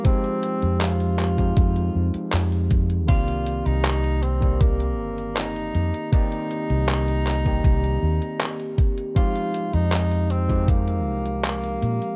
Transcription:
<<
  \new Staff \with { instrumentName = "Tenor saxophone" } { \time 4/4 \key c \minor \tempo 4 = 79 c'4 f'2 r4 | f'8. ees'8. c'8 bes4 ees'4 | ees'2.~ ees'8 r8 | f'8. ees'8. c'8 bes4 bes4 | }
  \new Staff \with { instrumentName = "Tine electric piano" } { \time 4/4 \key c \minor <f aes c' ees' g'>4.~ <f aes c' ees' g'>16 <f aes c' ees' g'>2~ <f aes c' ees' g'>16 | <ees bes c' g' d''>4.~ <ees bes c' g' d''>16 <ees bes c' g' d''>2~ <ees bes c' g' d''>16 | <ees bes c' g' d''>4.~ <ees bes c' g' d''>16 <ees bes c' g' d''>2~ <ees bes c' g' d''>16 | <f aes c' ees' g'>4.~ <f aes c' ees' g'>16 <f aes c' ees' g'>2~ <f aes c' ees' g'>16 | }
  \new Staff \with { instrumentName = "Fretless electric bass" } { \clef bass \time 4/4 \key c \minor r8. f,4~ f,16 f,8 f,16 r16 f,4 | c,8. c,4.~ c,16 g,,4 f,16 r16 | r8. c,4~ c,16 c,8 ees,16 r4 r16 | r8. f,4.~ f,16 c,4 bes,16 r16 | }
  \new DrumStaff \with { instrumentName = "Drums" } \drummode { \time 4/4 <hh bd>16 hh16 hh16 hh16 <hc hh>16 hh16 <hc hh>16 <hh bd>16 <hh bd>16 hh8 hh16 <hc hh>16 hh16 <hh bd>16 hh16 | <hh bd>16 hh16 hh16 hh16 <hc hh>16 hh16 hh16 <hh bd>16 <hh bd>16 hh8 hh16 <hc hh>16 hh16 hh16 hh16 | <hh bd>16 hh16 hh16 hh16 <hc hh>16 hh16 <hc hh>16 <hh bd>16 <hh bd>16 hh8 hh16 <hc hh>16 hh16 <hh bd>16 hh16 | <hh bd>16 hh16 hh16 hh16 <hc hh>16 hh16 hh16 <hh bd>16 <hh bd>16 hh8 hh16 <hc hh>16 hh16 hh16 hh16 | }
>>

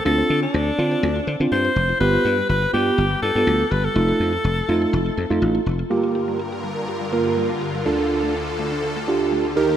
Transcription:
<<
  \new Staff \with { instrumentName = "Alto saxophone" } { \time 4/4 \key g \minor \tempo 4 = 123 a'8. d'2 r16 c''4 | b'4 b'8 g'4 a'4 b'16 a'16~ | a'2. r4 | r1 |
r1 | }
  \new Staff \with { instrumentName = "Synth arpeggio sound" } { \time 4/4 \key g \minor f'16 c''16 r16 f'16 c''16 r16 f'16 c''16 c'16 f'16 c''16 c'16 f'16 c''16 r16 f'16 | g16 f'16 g'16 g16 f'16 g'16 g16 r16 g'16 g16 f'16 g'16 g16 f'16 g'16 g16 | f'16 a'16 r16 f'16 a'16 r16 f'16 a'16 a16 f'16 a'16 a16 f'16 a'16 r16 f'16 | g16 f'16 g'16 g16 f'16 g'16 g16 r16 g'16 g16 f'16 g'16 g16 f'16 g'16 g16 |
a16 d'16 r16 a16 d'16 r16 a16 d'16 d16 a16 d'16 d16 a16 d'16 r16 bes16 | }
  \new Staff \with { instrumentName = "Tine electric piano" } { \time 4/4 \key g \minor <c' d' f'>8. r8. <c' d' f'>8 r8. <c' d' f'>8 r8. | <b f' g'>8. r8. <b f' g'>8 r8. <b f' a'>8 r8. | <a ees' f'>8. r8. <a ees' f'>8 r8. <a ees' f'>8 r8. | <bes f' g'>4 r4. <bes f' bes'>8. r8. |
<d' f' a'>4 r4. <d' f' g'>8. r16 <ees' g' bes'>8 | }
  \new Staff \with { instrumentName = "Supersaw synth" } { \time 4/4 \key g \minor << { r1 | r1 | r1 | <g, bes'>1 |
<d, a'>2.~ <d, a'>8 <ees, bes'>8 | } \\ { r1 | r1 | r1 | <d f'>1~ |
<d f'>2.~ <d f'>8 <ees g'>8 | } >> }
  \new Staff \with { instrumentName = "Slap bass" } { \clef bass \time 4/4 \key g \minor d,8 d8 d,8 d8 d,8 d16 d16 g,8 f,,8 | g,,8 g,8 g,,8 g,8 g,,8 g,16 g,16 d,8 g,,8 | f,,8 f,8 f,,8 f,8 f,,8 f,16 f,16 a,,8 f,,8 | r1 |
r1 | }
>>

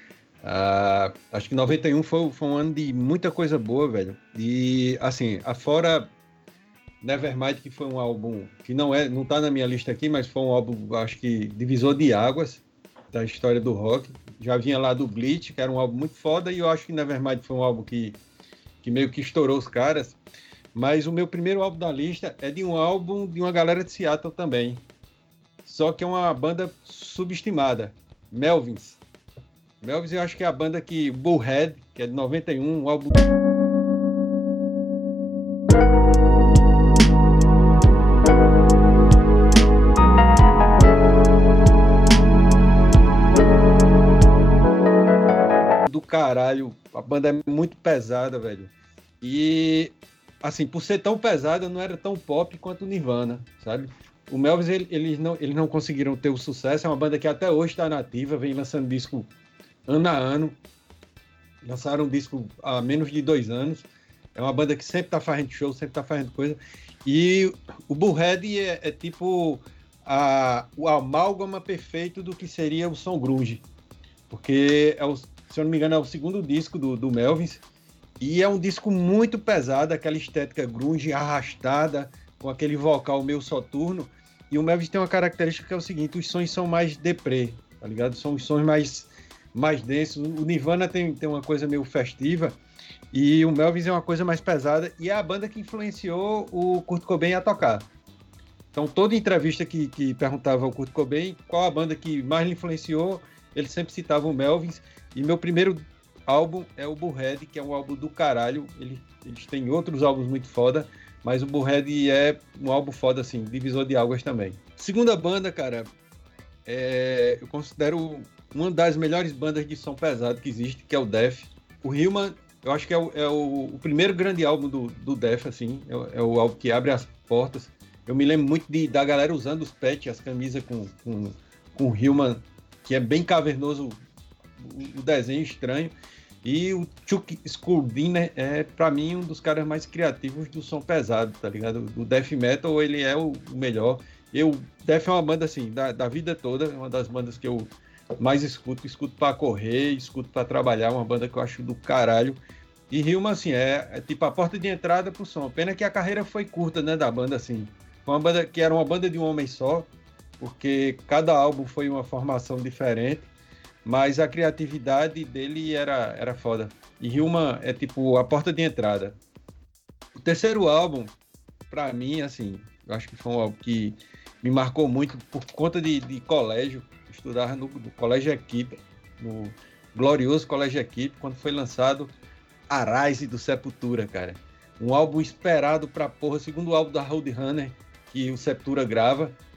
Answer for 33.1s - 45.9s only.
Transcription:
<<
  \new Staff \with { instrumentName = "Tine electric piano" } { \time 6/8 \key b \major \tempo 4. = 47 << { cis''2~ cis''8 r8 | \key fis \major r2. | r2 <ais'' dis'''>16 <eis'' ais''>16 <fis'' b''>16 <dis'' gis''>16~ | <dis'' gis''>16 r2 r8. |
r4. <fis' b'>16 <a' dis''>16 <b' e''>16 <cis'' fis''>16 <dis'' gis''>16 <e'' a''>16 | } \\ { <g b cis'>2. | <gis dis' ais' b' eis'' fis''>2. | <gis dis' ais' b' fis''>2. | <fis cis' gis' a' e''>2. |
<fis cis' gis' a' dis''>2. | } >> }
  \new Staff \with { instrumentName = "Analog synth pad" } { \time 6/8 \key b \major << { r2. | \key fis \major ais''2. | gis'2. | gis''2.~ |
gis''2. | } \\ { r2. | <gis b fis'>2.~ | <gis b fis'>2. | <fis a e'>2.~ |
<fis a e'>2. | } >> }
  \new Staff \with { instrumentName = "Analog synth bass" } { \clef bass \time 6/8 \key b \major r2. | \key fis \major gis,,2~ gis,,8 g,,8 | gis,,2 b,,8 eis,,8 | fis,,2~ fis,,8 eis,,8 |
fis,,4. r4. | }
  \new DrumStaff \with { instrumentName = "Drums" } \drummode { \time 6/8 <bd sn>4. r4. | <hh bd>8 hh8 <hh bd>8 <hh sn>8 hh8 <hh bd>8 | hh8 hh8 <hh bd>8 <hh sn>8 hh8 <hh bd>8 | <hh bd>8 hh8 <hh bd>8 <hh sn>8 hh8 <hh bd>8 |
hh8 hh8 <hh bd>8 r4. | }
>>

